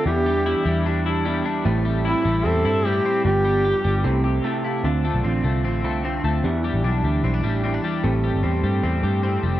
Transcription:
<<
  \new Staff \with { instrumentName = "Duduk" } { \time 4/4 \key d \dorian \tempo 4 = 150 g'2 r2 | r4 e'4 a'4 g'4 | g'2. r4 | r1 |
r1 | r1 | }
  \new Staff \with { instrumentName = "Synth keys" } { \time 4/4 \key d \dorian << { r1 | r1 | r2. a''8 f''8 | r1 |
r1 | r1 | } \\ { <b d' e' g'>1 | <a c' e' g'>1 | <b d' f' g'>2 <a c' e' g'>2 | <c' d' f'>1 |
<d' e' g'>1 | <c' g' a'>1 | } >> }
  \new Staff \with { instrumentName = "Clean electric guitar" } { \time 4/4 \key d \dorian e,8 g8 e'8 g8 d'8 e'8 g8 d'8 | a,8 g8 e'8 g8 c'8 e'8 g8 c'8 | g,8 g8 g'8 g8 c8 g'8 a8 e'8 | d8 a8 c'8 a8 c'8 a8 c'8 a8 |
e,8 g8 d'8 g8 c'16 d'16 g8 c'16 d'16 g8 | a,8 g8 c'8 g8 c'8 g8 c'8 g8 | }
  \new Staff \with { instrumentName = "Clean electric guitar" } { \time 4/4 \key d \dorian <e, b, e g d' e'>8 <e g d' e'>8 <e, b, e g d' e'>8 <e g d' e'>8 <e g d' e'>8 <e g d' e'>8 <e, b, e g d' e'>8 <e g d' e'>8 | <a, e g c' e'>8 <g c' e'>8 <a, e g c' e'>8 <g c' e'>8 <e g c' e'>8 <g c' e'>8 <a, e g c' e'>8 <g c' e'>8 | <g, d f g b g'>8 <f g b g'>8 <g, d f g b g'>8 <f g b g'>8 <e a e' g'>8 <a e' g'>8 <c e a e' g'>8 <a e' g'>8 | <d a c' f'>8 <a c' f'>8 <d a c' f'>8 <a c' f'>8 <d a c' f'>8 <a c' f'>8 <d a c' f'>8 <a c' f'>8 |
<e, b, e g d' e'>8 <e g d' e'>8 <e, b, e g d' e'>8 <e g d' e'>8 <e g d' e'>8 <e g d' e'>8 <e, b, e g d' e'>8 <e g d' e'>8 | <a, e g c' g'>8 <g c' g'>8 <a, e g c' g'>8 <g c' g'>8 <e g c' g'>8 <g c' g'>8 <a, e g c' g'>8 <g c' g'>8 | }
  \new Staff \with { instrumentName = "Picked electric bass" } { \clef bass \time 4/4 \key d \dorian e,4~ e,16 r16 e,2 r8 | a,,4~ a,,16 r16 a,,8 e,8 g,4 r8 | g,,4~ g,,16 r16 g,,8 c,4 r4 | d,8. b,,16 a,,8 c,8 a,,8 c,4 d,8 |
e,8. a,,16 b,,8 d,8 b,,8 a,,4 r8 | a,,8. g,,16 e,8 g,8 e,8 g,4 f,,8 | }
>>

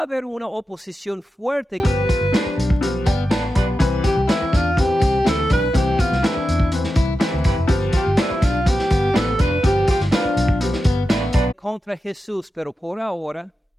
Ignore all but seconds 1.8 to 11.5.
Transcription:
<<
  \new Staff \with { instrumentName = "Tenor saxophone" } { \time 4/4 \key g \mixolydian \tempo 4 = 123 b'4. r2 r8 | r8 g'8 e'8 f'8 g'4 a'8 b'8 | g'8 f'8 e'4 r2 | r8 g'8 e'8 f'8 g'4 a'8 b'8 |
g'8 g'8 f'4 r2 | }
  \new Staff \with { instrumentName = "Clean electric guitar" } { \time 4/4 \key g \mixolydian r4 <d' f' b'>8 r4. <d' f' b'>8 <d' f' b'>8 | r4 <e' g' b'>8 r4. <e' g' b'>8 <e' g' b'>8 | r4 <e' g' b'>8 r4. <e' g' b'>8 <e' g' b'>8 | r4 <d' f' b'>8 r4. <d' f' b'>8 <d' f' b'>8 |
r4 <d' f' b'>8 r4. <d' f' b'>8 <d' f' b'>8 | }
  \new Staff \with { instrumentName = "Clean electric guitar" } { \time 4/4 \key g \mixolydian g'8 f'8 d'4 r8 b8 b4 | r8 g'8 e'8 d'8 r8 c'8 c'8 d'8 | c'8 b8 d'4 r8 e'8 e'4 | r8 f'8 e'8 d'8 r8 b8 b8 d'8 |
g'8 f'8 d'4 r8 b8 b4 | }
  \new Staff \with { instrumentName = "Upright piano" } { \time 4/4 \key g \mixolydian r2 r8 <d'' g''>8 <b' a''>8 <g' b''>8~ | <g' b''>8 r2. r8 | r1 | r1 |
r2 r8 b'8 e''8 d''8 | }
  \new Staff \with { instrumentName = "Upright piano" } { \time 4/4 \key g \mixolydian <f b g'>8 r8 <f b g'>8 r8 <f b g'>8 r4. | <e c' b'>8 r8 <e c' b'>8 r8 <e c' b'>8 r8 <e c' b'>8 r8 | <e c' g'>8 r8 <e c' b'>8 r8 <e c' b'>8 r8 <e c' b'>8 r8 | <f b g'>8 r8 <f b g'>8 r8 <f b g'>8 r8 <f b g'>8 r8 |
<f b g'>8 r8 <f b d'>8 r8 <f b g'>8 r4. | }
  \new Staff \with { instrumentName = "Fingered electric bass" } { \clef bass \time 4/4 \key g \mixolydian g,,8 r16 g,,16 r8 b,,4 g,,8 a,,8 b,,8 | c,8 r16 c,16 r8 e,4 c,8 d,8 b,,8 | c,8 r16 c,16 r8 e,4 c,8 r16 d,16 g,,16 f,,16 | g,,8 r16 g,,16 r8 b,,4 g,,8 a,,8 f,,8 |
g,,8 r16 g,,16 r8 b,,4 g,,8 a,,8 b,,8 | }
  \new DrumStaff \with { instrumentName = "Drums" } \drummode { \time 4/4 <hh bd>8 <hh bd>8 <hh sn>8 hh16 bd16 hh8 <hh bd>8 <hh sn>8 <hh bd>8 | <hh bd>8 <hh bd>8 <hh sn>8 <hh bd sn>8 <hh bd>8 <hh bd>8 <hh sn>8 <hh bd>8 | <hh bd>8 <hh bd>16 sn16 <hh sn>8 hh16 bd16 hh16 sn16 <hh bd>8 <hh sn>8 <hh bd>8 | <hh bd>8 <hh bd>8 <hh sn>8 <hh bd sn>8 <hh bd>16 sn16 <hh bd>8 <hh sn>8 <hh bd>8 |
<hh bd>8 <hh bd>16 sn16 <hh sn>8 hh16 bd16 hh16 sn16 <hh bd>8 <hh sn>8 <hh bd>8 | }
>>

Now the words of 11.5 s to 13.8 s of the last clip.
contra Jesús, pero por ahora